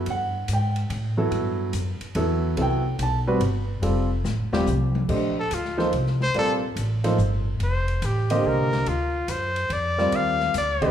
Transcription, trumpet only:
5.40 A4
5.54 F4
6.22 C5
6.39 A4
7.64 C5
8.06 G4
8.48 A#4
8.89 F4
9.31 C5
9.73 D5
10.16 F5
10.58 D5

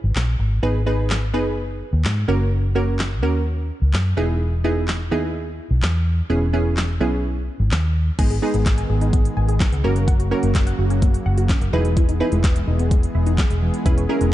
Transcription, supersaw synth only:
8.19 D#3 G#3 B3 G#4
9.84 C#3 F#3 A#3 F#4
11.73 E3 G#3 B3 G#4
13.86 C#3

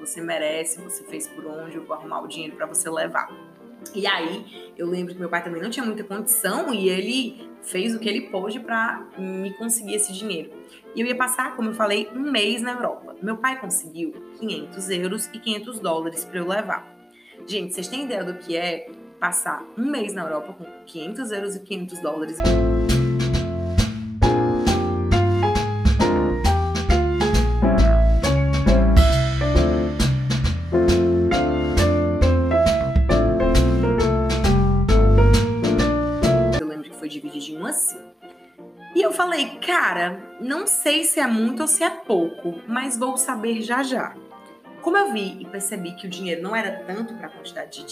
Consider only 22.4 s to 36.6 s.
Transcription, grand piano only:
Already playing: E5
22.43 F3 A3 C4 E4
24.22 A#3 C4 D4 F4 G#4 G#5
24.67 G4 G5
25.12 F4 F5
25.43 G#4 G#5
25.99 G#3 C4 D4 F4 A#4 A#5
26.46 G4 G5
26.90 F4 F5
27.21 G#4 G#5
27.62 G3 C4 C#4 E4
27.79 E4 E5
28.24 C#4 C#5
28.66 G3 C4 C#4 E4 C5
28.97 E4 E5
29.41 D4 D5
29.54 F3 A3 C4 E4
30.72 F3 A3 C4 F4
31.31 A3 C4 D4 F4 F5
31.79 D4 D5
32.22 C4 C5
32.51 E4 E5
33.09 F3 A3 C4 D4 E4 D5
33.40 C4 C5
33.83 A#3 A#4
33.98 A3 A4
34.44 G3 G4
34.89 A3 A4
35.18 A#3 A#4
35.62 F3 A3 A#3 D4
35.79 D4 D5
36.21 F3 A3 A#3 E4 E5
36.54 D4 D5

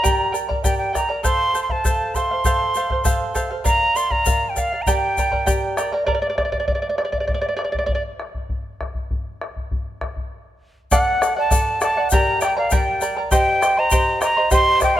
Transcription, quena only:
Already playing: A#5
0.64 G5
0.78 G5
0.95 A#5
1.25 C6
1.63 C6
1.71 A5
2.15 C6
3.67 A#5
3.96 C6
4.11 A#5
4.49 G5
4.60 F5
4.82 A#5
4.90 G5
10.92 F#5
11.39 A5
11.83 A5
12.12 A#5
12.43 G5
12.58 F5
12.74 G5
13.34 G5
13.79 A#5
14.23 A#5
14.53 C6
14.83 G5

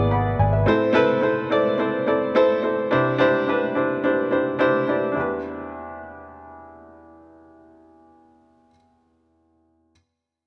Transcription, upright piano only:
Already playing: G#2 B3 E4 G#4 B4 D5
0.11 F#5 B5
0.39 D5 G#5
0.53 B4 E5
0.66 A2 C4 E4 A4 C5
0.93 C4 E4 A4 B4
1.21 C4 E4 A4 C5
1.50 C4 E4 A4 D5
1.78 C4 E4 A4 C5
2.06 C4 E4 A4 D5
2.35 C4 E4 A4 C5
2.63 C4 E4 A4 C5
2.91 C3 D4 E4 G4 C5
3.18 D4 E4 G4 C5
3.47 D4 E4 G4 B4
3.75 D4 E4 G4 C5
4.04 D4 E4 G4 C5
4.31 D4 E4 G4 C5
4.59 D4 E4 G4 C5
4.87 D4 E4 G4 D5
5.12 D4 E4
5.16 E2 G4 B4

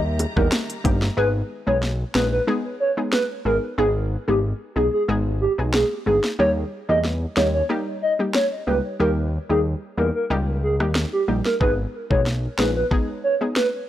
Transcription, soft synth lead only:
0.36 A#4
1.17 B4
1.67 C#5
2.15 B4
2.32 B4
2.80 C#5
3.13 B4
3.46 A#4
3.78 G#4
4.28 G4
4.76 G#4
4.93 G#4
5.41 G4
5.74 G#4
6.06 G#4
6.39 C#5
6.89 D#5
7.37 C#5
7.54 C#5
8.02 D#5
8.35 C#5
8.67 B4
9.00 A#4
9.50 G#4
9.98 A#4
10.15 A#4
10.63 G#4
11.13 G4
11.45 A#4
11.61 B4
12.11 C#5
12.59 B4
12.76 B4
13.24 C#5
13.56 B4

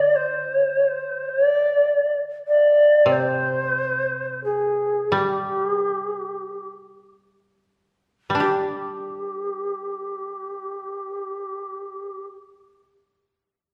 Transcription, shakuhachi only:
Already playing: D5
0.15 C5
1.28 D5
2.47 D5
3.11 C5
4.44 G#4
5.14 G4
5.72 G#4
5.83 G4
6.03 G#4
6.15 G4
8.41 G4

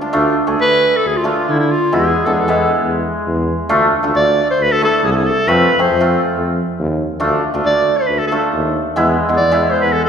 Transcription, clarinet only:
0.61 B4
0.97 A4
1.07 G#4
1.17 F4
1.26 F4
1.48 E4
1.60 E4
1.71 F4
1.95 G#4
2.26 A4
2.33 G#4
2.40 A4
4.16 D5
4.51 C5
4.62 B4
4.72 A4
4.84 A4
5.05 G#4
5.12 A4
5.16 G#4
5.26 A4
5.48 B4
5.82 C5
7.66 D5
7.97 C5
8.07 B4
8.19 A4
8.27 A4
9.37 D5
9.71 C5
9.79 B4 C5
9.93 A4
10.05 A4

